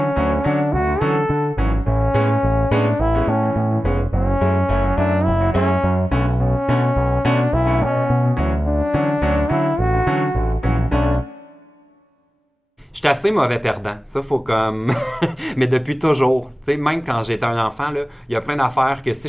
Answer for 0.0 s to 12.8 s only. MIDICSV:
0, 0, Header, 1, 4, 480
1, 0, Start_track
1, 0, Tempo, 566038
1, 1577, Time_signature, 4, 2, 24, 8
1, 10831, End_track
2, 0, Start_track
2, 0, Title_t, "Trombone"
2, 0, Program_c, 0, 57
2, 0, Note_on_c, 0, 61, 102
2, 384, Note_on_c, 0, 62, 91
2, 397, Note_off_c, 0, 61, 0
2, 617, Note_on_c, 0, 66, 102
2, 630, Note_off_c, 0, 62, 0
2, 848, Note_on_c, 0, 69, 115
2, 860, Note_off_c, 0, 66, 0
2, 1333, Note_off_c, 0, 69, 0
2, 1582, Note_on_c, 0, 61, 103
2, 2306, Note_on_c, 0, 62, 97
2, 2318, Note_off_c, 0, 61, 0
2, 2546, Note_on_c, 0, 64, 114
2, 2559, Note_off_c, 0, 62, 0
2, 2793, Note_on_c, 0, 61, 92
2, 2805, Note_off_c, 0, 64, 0
2, 3267, Note_off_c, 0, 61, 0
2, 3519, Note_on_c, 0, 61, 100
2, 4214, Note_on_c, 0, 62, 109
2, 4227, Note_off_c, 0, 61, 0
2, 4447, Note_on_c, 0, 64, 104
2, 4460, Note_off_c, 0, 62, 0
2, 4691, Note_off_c, 0, 64, 0
2, 4696, Note_on_c, 0, 61, 104
2, 5146, Note_off_c, 0, 61, 0
2, 5435, Note_on_c, 0, 61, 101
2, 6160, Note_on_c, 0, 62, 103
2, 6172, Note_off_c, 0, 61, 0
2, 6390, Note_on_c, 0, 64, 123
2, 6403, Note_off_c, 0, 62, 0
2, 6638, Note_on_c, 0, 61, 101
2, 6651, Note_off_c, 0, 64, 0
2, 7110, Note_off_c, 0, 61, 0
2, 7352, Note_on_c, 0, 62, 99
2, 8061, Note_on_c, 0, 64, 101
2, 8073, Note_off_c, 0, 62, 0
2, 8307, Note_on_c, 0, 66, 100
2, 8319, Note_off_c, 0, 64, 0
2, 9022, Note_off_c, 0, 66, 0
2, 9257, Note_on_c, 0, 62, 99
2, 9480, Note_off_c, 0, 62, 0
2, 10831, End_track
3, 0, Start_track
3, 0, Title_t, "Grand piano"
3, 0, Program_c, 1, 0
3, 134, Note_on_c, 1, 54, 74
3, 142, Note_on_c, 1, 61, 89
3, 245, Note_off_c, 1, 54, 0
3, 248, Note_off_c, 1, 61, 0
3, 259, Note_on_c, 1, 50, 64
3, 367, Note_off_c, 1, 50, 0
3, 373, Note_on_c, 1, 54, 76
3, 377, Note_on_c, 1, 61, 85
3, 485, Note_off_c, 1, 54, 0
3, 487, Note_off_c, 1, 61, 0
3, 612, Note_on_c, 1, 54, 23
3, 615, Note_on_c, 1, 61, 28
3, 662, Note_off_c, 1, 54, 0
3, 663, Note_off_c, 1, 61, 0
3, 741, Note_on_c, 1, 50, 71
3, 849, Note_off_c, 1, 50, 0
3, 854, Note_on_c, 1, 52, 77
3, 859, Note_on_c, 1, 54, 74
3, 859, Note_on_c, 1, 61, 85
3, 966, Note_off_c, 1, 52, 0
3, 968, Note_off_c, 1, 54, 0
3, 968, Note_off_c, 1, 61, 0
3, 1093, Note_on_c, 1, 50, 57
3, 1205, Note_off_c, 1, 50, 0
3, 1338, Note_on_c, 1, 52, 75
3, 1338, Note_on_c, 1, 54, 67
3, 1342, Note_on_c, 1, 61, 78
3, 1448, Note_off_c, 1, 52, 0
3, 1448, Note_off_c, 1, 54, 0
3, 1450, Note_off_c, 1, 61, 0
3, 1464, Note_on_c, 1, 61, 28
3, 1465, Note_on_c, 1, 54, 22
3, 1509, Note_off_c, 1, 54, 0
3, 1509, Note_off_c, 1, 61, 0
3, 1579, Note_on_c, 1, 45, 66
3, 1582, Note_on_c, 1, 52, 60
3, 1689, Note_off_c, 1, 45, 0
3, 1690, Note_off_c, 1, 52, 0
3, 1817, Note_on_c, 1, 56, 92
3, 1819, Note_on_c, 1, 59, 85
3, 1824, Note_on_c, 1, 61, 98
3, 1928, Note_off_c, 1, 56, 0
3, 1929, Note_off_c, 1, 59, 0
3, 1931, Note_off_c, 1, 61, 0
3, 1944, Note_on_c, 1, 59, 23
3, 1945, Note_on_c, 1, 61, 30
3, 1989, Note_off_c, 1, 59, 0
3, 1990, Note_off_c, 1, 61, 0
3, 2302, Note_on_c, 1, 56, 102
3, 2303, Note_on_c, 1, 59, 95
3, 2311, Note_on_c, 1, 61, 111
3, 2411, Note_off_c, 1, 56, 0
3, 2411, Note_off_c, 1, 59, 0
3, 2415, Note_off_c, 1, 61, 0
3, 2669, Note_on_c, 1, 56, 78
3, 2671, Note_on_c, 1, 59, 81
3, 2673, Note_on_c, 1, 61, 82
3, 2775, Note_off_c, 1, 56, 0
3, 2776, Note_off_c, 1, 59, 0
3, 2776, Note_off_c, 1, 61, 0
3, 2909, Note_on_c, 1, 45, 68
3, 2910, Note_on_c, 1, 52, 64
3, 3015, Note_off_c, 1, 45, 0
3, 3015, Note_off_c, 1, 52, 0
3, 3026, Note_on_c, 1, 59, 25
3, 3029, Note_on_c, 1, 61, 25
3, 3071, Note_off_c, 1, 59, 0
3, 3073, Note_off_c, 1, 61, 0
3, 3143, Note_on_c, 1, 52, 59
3, 3144, Note_on_c, 1, 45, 59
3, 3252, Note_off_c, 1, 52, 0
3, 3253, Note_off_c, 1, 45, 0
3, 3263, Note_on_c, 1, 59, 64
3, 3264, Note_on_c, 1, 56, 77
3, 3266, Note_on_c, 1, 61, 82
3, 3372, Note_off_c, 1, 59, 0
3, 3373, Note_off_c, 1, 56, 0
3, 3373, Note_off_c, 1, 61, 0
3, 3503, Note_on_c, 1, 54, 62
3, 3612, Note_off_c, 1, 54, 0
3, 3620, Note_on_c, 1, 64, 30
3, 3622, Note_on_c, 1, 57, 27
3, 3668, Note_off_c, 1, 64, 0
3, 3670, Note_off_c, 1, 57, 0
3, 3740, Note_on_c, 1, 56, 77
3, 3740, Note_on_c, 1, 57, 64
3, 3743, Note_on_c, 1, 64, 88
3, 3851, Note_off_c, 1, 56, 0
3, 3851, Note_off_c, 1, 57, 0
3, 3852, Note_off_c, 1, 64, 0
3, 3977, Note_on_c, 1, 57, 78
3, 3982, Note_on_c, 1, 64, 94
3, 4090, Note_off_c, 1, 57, 0
3, 4092, Note_off_c, 1, 64, 0
3, 4098, Note_on_c, 1, 54, 66
3, 4210, Note_off_c, 1, 54, 0
3, 4217, Note_on_c, 1, 57, 77
3, 4222, Note_on_c, 1, 64, 83
3, 4330, Note_off_c, 1, 57, 0
3, 4332, Note_off_c, 1, 64, 0
3, 4460, Note_on_c, 1, 57, 27
3, 4460, Note_on_c, 1, 64, 28
3, 4509, Note_off_c, 1, 57, 0
3, 4509, Note_off_c, 1, 64, 0
3, 4585, Note_on_c, 1, 54, 65
3, 4694, Note_off_c, 1, 54, 0
3, 4699, Note_on_c, 1, 56, 89
3, 4705, Note_on_c, 1, 57, 80
3, 4705, Note_on_c, 1, 64, 100
3, 4811, Note_off_c, 1, 56, 0
3, 4814, Note_off_c, 1, 57, 0
3, 4814, Note_off_c, 1, 64, 0
3, 4942, Note_on_c, 1, 54, 57
3, 5053, Note_off_c, 1, 54, 0
3, 5184, Note_on_c, 1, 50, 85
3, 5185, Note_on_c, 1, 57, 76
3, 5186, Note_on_c, 1, 61, 97
3, 5294, Note_off_c, 1, 50, 0
3, 5294, Note_off_c, 1, 57, 0
3, 5294, Note_off_c, 1, 61, 0
3, 5311, Note_on_c, 1, 57, 23
3, 5313, Note_on_c, 1, 61, 30
3, 5355, Note_off_c, 1, 57, 0
3, 5356, Note_off_c, 1, 61, 0
3, 5427, Note_on_c, 1, 47, 62
3, 5535, Note_off_c, 1, 47, 0
3, 5670, Note_on_c, 1, 50, 93
3, 5674, Note_on_c, 1, 57, 86
3, 5674, Note_on_c, 1, 61, 93
3, 5771, Note_off_c, 1, 61, 0
3, 5772, Note_off_c, 1, 57, 0
3, 5777, Note_off_c, 1, 50, 0
3, 5784, Note_on_c, 1, 57, 25
3, 5784, Note_on_c, 1, 61, 28
3, 5832, Note_off_c, 1, 57, 0
3, 5832, Note_off_c, 1, 61, 0
3, 6145, Note_on_c, 1, 50, 104
3, 6147, Note_on_c, 1, 57, 93
3, 6151, Note_on_c, 1, 61, 117
3, 6254, Note_off_c, 1, 50, 0
3, 6255, Note_off_c, 1, 57, 0
3, 6257, Note_off_c, 1, 61, 0
3, 6498, Note_on_c, 1, 50, 79
3, 6499, Note_on_c, 1, 57, 76
3, 6503, Note_on_c, 1, 61, 83
3, 6610, Note_off_c, 1, 50, 0
3, 6611, Note_off_c, 1, 57, 0
3, 6613, Note_off_c, 1, 61, 0
3, 6738, Note_on_c, 1, 47, 68
3, 6850, Note_off_c, 1, 47, 0
3, 6867, Note_on_c, 1, 61, 26
3, 6868, Note_on_c, 1, 57, 24
3, 6913, Note_off_c, 1, 57, 0
3, 6913, Note_off_c, 1, 61, 0
3, 6980, Note_on_c, 1, 47, 62
3, 7091, Note_off_c, 1, 47, 0
3, 7092, Note_on_c, 1, 52, 76
3, 7095, Note_on_c, 1, 54, 70
3, 7096, Note_on_c, 1, 61, 86
3, 7207, Note_off_c, 1, 52, 0
3, 7209, Note_off_c, 1, 54, 0
3, 7209, Note_off_c, 1, 61, 0
3, 7339, Note_on_c, 1, 50, 57
3, 7450, Note_off_c, 1, 50, 0
3, 7454, Note_on_c, 1, 54, 28
3, 7456, Note_on_c, 1, 61, 29
3, 7506, Note_off_c, 1, 54, 0
3, 7507, Note_off_c, 1, 61, 0
3, 7578, Note_on_c, 1, 52, 67
3, 7579, Note_on_c, 1, 54, 68
3, 7582, Note_on_c, 1, 61, 86
3, 7690, Note_off_c, 1, 52, 0
3, 7690, Note_off_c, 1, 54, 0
3, 7692, Note_off_c, 1, 61, 0
3, 7818, Note_on_c, 1, 54, 79
3, 7824, Note_on_c, 1, 61, 90
3, 7930, Note_off_c, 1, 54, 0
3, 7933, Note_off_c, 1, 61, 0
3, 7938, Note_on_c, 1, 50, 66
3, 8050, Note_off_c, 1, 50, 0
3, 8050, Note_on_c, 1, 54, 81
3, 8053, Note_on_c, 1, 61, 73
3, 8165, Note_off_c, 1, 54, 0
3, 8167, Note_off_c, 1, 61, 0
3, 8298, Note_on_c, 1, 54, 26
3, 8298, Note_on_c, 1, 61, 27
3, 8347, Note_off_c, 1, 54, 0
3, 8347, Note_off_c, 1, 61, 0
3, 8423, Note_on_c, 1, 50, 64
3, 8532, Note_off_c, 1, 50, 0
3, 8536, Note_on_c, 1, 52, 76
3, 8538, Note_on_c, 1, 54, 71
3, 8542, Note_on_c, 1, 61, 95
3, 8648, Note_off_c, 1, 52, 0
3, 8649, Note_off_c, 1, 54, 0
3, 8651, Note_off_c, 1, 61, 0
3, 8784, Note_on_c, 1, 50, 59
3, 8891, Note_off_c, 1, 50, 0
3, 9013, Note_on_c, 1, 54, 68
3, 9016, Note_on_c, 1, 52, 79
3, 9017, Note_on_c, 1, 61, 80
3, 9126, Note_off_c, 1, 54, 0
3, 9126, Note_off_c, 1, 61, 0
3, 9127, Note_off_c, 1, 52, 0
3, 9138, Note_on_c, 1, 54, 27
3, 9139, Note_on_c, 1, 61, 26
3, 9186, Note_off_c, 1, 54, 0
3, 9186, Note_off_c, 1, 61, 0
3, 9253, Note_on_c, 1, 50, 80
3, 9256, Note_on_c, 1, 57, 78
3, 9260, Note_on_c, 1, 61, 91
3, 9433, Note_off_c, 1, 50, 0
3, 9435, Note_off_c, 1, 57, 0
3, 9437, Note_off_c, 1, 61, 0
3, 10831, End_track
4, 0, Start_track
4, 0, Title_t, "Picked electric bass"
4, 0, Program_c, 2, 34
4, 145, Note_on_c, 2, 38, 107
4, 322, Note_off_c, 2, 38, 0
4, 389, Note_on_c, 2, 50, 114
4, 622, Note_on_c, 2, 38, 95
4, 635, Note_off_c, 2, 50, 0
4, 801, Note_off_c, 2, 38, 0
4, 862, Note_on_c, 2, 50, 106
4, 1040, Note_off_c, 2, 50, 0
4, 1100, Note_on_c, 2, 50, 110
4, 1279, Note_off_c, 2, 50, 0
4, 1334, Note_on_c, 2, 32, 95
4, 1516, Note_off_c, 2, 32, 0
4, 1583, Note_on_c, 2, 33, 105
4, 1762, Note_off_c, 2, 33, 0
4, 1818, Note_on_c, 2, 45, 93
4, 1998, Note_off_c, 2, 45, 0
4, 2061, Note_on_c, 2, 33, 100
4, 2241, Note_off_c, 2, 33, 0
4, 2299, Note_on_c, 2, 45, 105
4, 2480, Note_off_c, 2, 45, 0
4, 2540, Note_on_c, 2, 33, 97
4, 2720, Note_off_c, 2, 33, 0
4, 2777, Note_on_c, 2, 45, 99
4, 2959, Note_off_c, 2, 45, 0
4, 3017, Note_on_c, 2, 45, 93
4, 3199, Note_off_c, 2, 45, 0
4, 3257, Note_on_c, 2, 29, 95
4, 3439, Note_off_c, 2, 29, 0
4, 3497, Note_on_c, 2, 30, 115
4, 3679, Note_off_c, 2, 30, 0
4, 3740, Note_on_c, 2, 42, 90
4, 3921, Note_off_c, 2, 42, 0
4, 3979, Note_on_c, 2, 30, 105
4, 4160, Note_off_c, 2, 30, 0
4, 4222, Note_on_c, 2, 42, 113
4, 4472, Note_on_c, 2, 30, 109
4, 4485, Note_off_c, 2, 42, 0
4, 4649, Note_off_c, 2, 30, 0
4, 4706, Note_on_c, 2, 42, 106
4, 4885, Note_off_c, 2, 42, 0
4, 4948, Note_on_c, 2, 42, 117
4, 5127, Note_off_c, 2, 42, 0
4, 5184, Note_on_c, 2, 35, 107
4, 5545, Note_off_c, 2, 35, 0
4, 5669, Note_on_c, 2, 47, 82
4, 5847, Note_off_c, 2, 47, 0
4, 5905, Note_on_c, 2, 35, 108
4, 6084, Note_off_c, 2, 35, 0
4, 6149, Note_on_c, 2, 47, 109
4, 6327, Note_off_c, 2, 47, 0
4, 6385, Note_on_c, 2, 35, 114
4, 6628, Note_on_c, 2, 47, 117
4, 6640, Note_off_c, 2, 35, 0
4, 6806, Note_off_c, 2, 47, 0
4, 6868, Note_on_c, 2, 47, 99
4, 7046, Note_off_c, 2, 47, 0
4, 7106, Note_on_c, 2, 38, 100
4, 7465, Note_off_c, 2, 38, 0
4, 7583, Note_on_c, 2, 50, 89
4, 7763, Note_off_c, 2, 50, 0
4, 7816, Note_on_c, 2, 38, 98
4, 7998, Note_off_c, 2, 38, 0
4, 8063, Note_on_c, 2, 50, 105
4, 8242, Note_off_c, 2, 50, 0
4, 8299, Note_on_c, 2, 33, 84
4, 8479, Note_off_c, 2, 33, 0
4, 8538, Note_on_c, 2, 50, 98
4, 8719, Note_off_c, 2, 50, 0
4, 8775, Note_on_c, 2, 33, 96
4, 8957, Note_off_c, 2, 33, 0
4, 9023, Note_on_c, 2, 34, 93
4, 9201, Note_off_c, 2, 34, 0
4, 9260, Note_on_c, 2, 35, 95
4, 9481, Note_off_c, 2, 35, 0
4, 10831, End_track
0, 0, End_of_file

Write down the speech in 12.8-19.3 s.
Je suis assez mauvais perdant. Ça, faut comme. Mais depuis toujours. Tu sais, même quand j'étais un enfant, là, il y a plein d'affaires que si